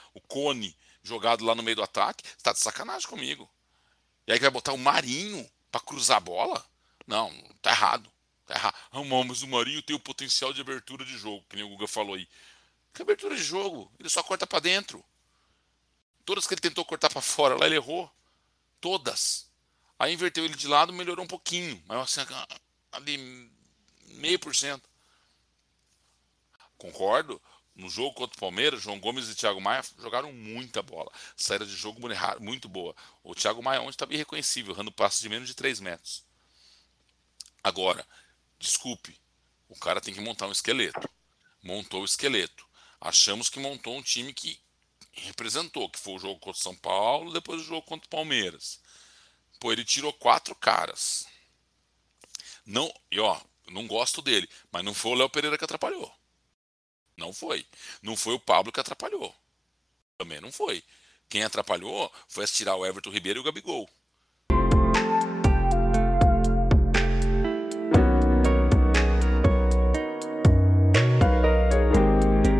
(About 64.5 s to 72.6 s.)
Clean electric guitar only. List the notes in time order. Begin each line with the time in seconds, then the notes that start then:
Already playing: F3 A3 E4 G4
65.44 G4
65.94 A3
66.94 A3 G4
67.44 E4
67.94 B3
68.44 D#4 A#4 C#5
68.94 G#4
69.21 A#4
69.44 C#5
69.94 D#4
70.94 D#4 A#4 C#5
71.44 A#4
71.94 G#3
72.44 C4 G4 A#4